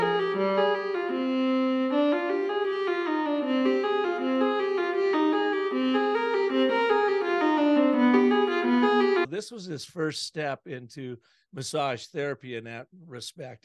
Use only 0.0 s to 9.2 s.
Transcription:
0.02 G#4
0.19 G4
0.37 G3
0.58 G#4
0.75 G4
0.95 F4
1.12 C4
1.93 D4
2.12 F4
2.30 G4
2.49 G#4
2.67 G4
2.88 F4
3.07 D#4
3.25 D4
3.44 C4
3.65 G4
3.83 G#4
4.04 F4
4.21 C4
4.41 G#4
4.59 G4
4.78 F4
4.96 G4
5.13 D#4
5.33 G#4
5.53 G4
5.74 C4
5.94 G#4
6.15 A#4
6.34 G4
6.52 C4
6.72 A#4
6.90 G#4
7.08 G4
7.24 F4
7.41 D#4
7.58 D4
7.76 C4
7.96 B3
8.14 G4
8.31 G#4
8.50 F4
8.65 B3
8.83 G#4
9.01 G4
9.16 F4

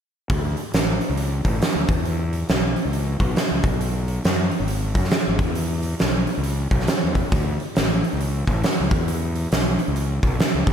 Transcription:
0.30 D2, kick, open hi-hat
0.57 open hi-hat
0.74 A1, snare, open hi-hat
1.01 open hi-hat
1.10 C#2
1.17 open hi-hat
1.45 A1, kick, open hi-hat
1.62 snare, open hi-hat
1.75 D2
1.89 E2, kick, open hi-hat
2.05 open hi-hat
2.33 open hi-hat
2.49 B1, snare, open hi-hat
2.76 open hi-hat
2.85 C#2
2.93 open hi-hat
3.20 B1, kick, open hi-hat
3.36 snare, open hi-hat
3.51 C#2
3.64 B1, kick, open hi-hat
3.81 open hi-hat
4.08 open hi-hat
4.25 F#2, snare, open hi-hat
4.51 open hi-hat
4.60 G#1
4.68 open hi-hat
4.95 F#2, kick, open hi-hat
5.04 snare
5.11 snare, open hi-hat
5.27 G#1
5.39 E2, kick, open hi-hat
5.55 open hi-hat
5.83 open hi-hat
5.99 B1, snare, open hi-hat
6.27 open hi-hat
6.38 C#2
6.44 open hi-hat
6.71 B1, kick, open hi-hat
6.80 snare
6.88 snare, open hi-hat
7.04 E2
7.15 kick, open hi-hat
7.32 D2, kick, open hi-hat
7.60 open hi-hat
7.76 A1, snare, open hi-hat
8.04 open hi-hat
8.13 C#2
8.21 open hi-hat
8.47 A1, kick, open hi-hat
8.64 snare, open hi-hat
8.80 C#2
8.91 E2, kick, open hi-hat
9.08 open hi-hat
9.35 open hi-hat
9.52 B1, snare, open hi-hat
9.79 open hi-hat
9.88 C#2
9.96 open hi-hat
10.23 B1, kick, open hi-hat
10.40 snare, open hi-hat
10.55 C#2
10.67 B1, kick, open hi-hat

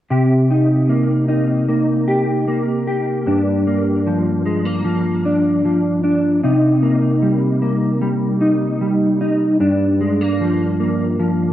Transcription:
0.10 C3 G4
0.50 D#4
0.89 A#3
1.28 D#4
1.68 A#3
2.08 G4
2.48 A#3
2.88 G4
3.26 G2 D4
3.67 A#3
4.07 F3
4.45 G#3
4.65 A#3
4.84 F3
5.25 D4
5.65 F3
6.04 D4
6.43 C3 D#4
6.82 A#3
7.22 G3
7.62 A#3
8.02 G3
8.41 D#4
8.81 G3
9.21 D#4
9.60 G2 D4
10.01 G#3
10.21 A#3
10.41 F3
10.80 A#3
11.19 F3

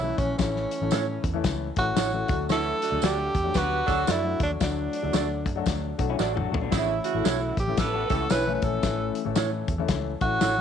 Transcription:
Already playing: B1 E4
0.02 E3 A3 C#4 E4 A4
0.17 A#1 C#4, kick, closed hi-hat
0.38 A1 E3 A3 C#4 E4 A4, kick, snare, closed hi-hat, tambourine
0.56 snare
0.71 closed hi-hat
0.81 A1 E3 A3 C#4 E4 A4
0.91 A2 E4 A4 C#5, snare, closed hi-hat, tambourine
1.24 E2, kick, closed hi-hat
1.33 E3 A3 C#4 E4 A4
1.44 C#2, kick, snare, closed hi-hat, tambourine
1.76 A1 E3 A3 C#4 E4 F#4 A4, kick, closed hi-hat
1.96 A1 E4 A4 C#5, snare, closed hi-hat, tambourine
2.12 E3 A3 C#4 E4 A4
2.28 D2 F#3 A3 D4 F#4 A4, kick, closed hi-hat
2.49 E3 C#4 E4 A4, snare, closed hi-hat, tambourine
2.82 D3 A3 F#4, closed hi-hat
2.91 D2 F#3 A3 D4 F#4 G#4
2.98 D2 A4, tambourine
3.02 F#4 G4 A4 D5, snare, closed hi-hat
3.35 E2, kick, closed hi-hat
3.44 F#3 A3 D4 F#4 A4
3.54 D2 B3 F#4 G4 B4, kick, snare, closed hi-hat, tambourine
3.86 D2 F#3 A3 D4 F#4 A4, kick, closed hi-hat
4.07 F#2 E4 F#4 A4 D5, snare, closed hi-hat, tambourine
4.23 F#3 A3 D4 F#4 A4
4.40 D#2 D4, kick, closed hi-hat
4.60 D2 F#3 A3 D4 F#4 A4, kick, snare, closed hi-hat, tambourine
4.93 closed hi-hat
5.03 D2 F#3 A3 D4 F#4 A4
5.13 D2 F#4 A4 D5, snare, closed hi-hat, tambourine
5.46 F#2, kick, closed hi-hat
5.56 F#3 A3 D4 F#4 A4
5.66 D2, kick, snare, closed hi-hat, tambourine
5.98 B1 F#3 A3 D4 F#4 A4, kick, closed hi-hat
6.10 C#4 E4
6.19 A1 D4 F#4 A4 D5, snare, tambourine
6.35 F#3 A3 D4 F#4 A4, mid tom
6.52 A#1 D4 F#4, floor tom
6.62 B3 D4
6.71 A1 C#3 E3 A3 C#4 E4 A4, kick, snare, closed hi-hat, tambourine
6.75 E4
7.03 C#3 A3 F#4, closed hi-hat
7.14 A1 E3 A3 C#4 E4 A4
7.25 B1 E4 A4 C#5, snare, closed hi-hat, tambourine
7.57 A1 G4, kick, closed hi-hat
7.67 E3 A3 C#4 E4 A4
7.77 A1 B3 G4 A4 B4, kick, snare, closed hi-hat, tambourine
7.94 F#4 A4
8.10 C#2 E3 A3 C#4 E4 G4 A4, kick, closed hi-hat
8.21 F#4
8.30 B1 C#4 E4 A4 B4 C#5, snare, closed hi-hat, tambourine
8.47 E3 A3 C#4 E4 A4
8.54 B4
8.62 A#1 A4, kick, closed hi-hat
8.82 A1 E3 A3 C#4 E4 A4, kick, snare, closed hi-hat, tambourine
9.15 closed hi-hat
9.25 A1 E3 A3 C#4 E4 A4
9.36 A2 E4 A4 C#5, snare, closed hi-hat, tambourine
9.68 E2, kick, closed hi-hat
9.78 E3 A3 C#4 E4 A4
9.88 C#2, kick, snare, closed hi-hat, tambourine
10.20 A1 E3 A3 C#4 E4 F#4 A4, kick, closed hi-hat
10.41 A1 E4 A4 C#5, snare, closed hi-hat, tambourine
10.58 E3

